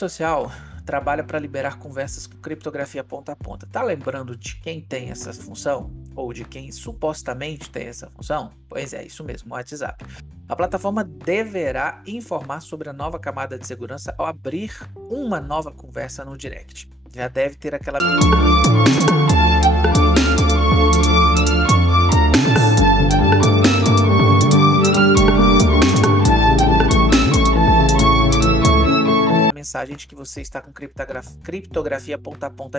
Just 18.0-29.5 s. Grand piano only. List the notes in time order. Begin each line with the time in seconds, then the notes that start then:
22.78 G2
22.99 D3
23.20 G3
23.43 A3
23.65 A#3
23.86 A3
24.08 G3
24.30 D3
24.51 G2
24.73 D3
24.95 G3
25.16 A3
25.39 A#3
25.60 A3
25.82 G3
26.04 D3
26.26 A2
26.47 C#3
26.69 E3
26.90 A3
27.12 C#4
27.34 A3
27.55 E3
27.78 C#3
27.99 A2
28.21 C#3
28.43 E3
28.64 A3
28.87 C#4
29.08 A3
29.29 E3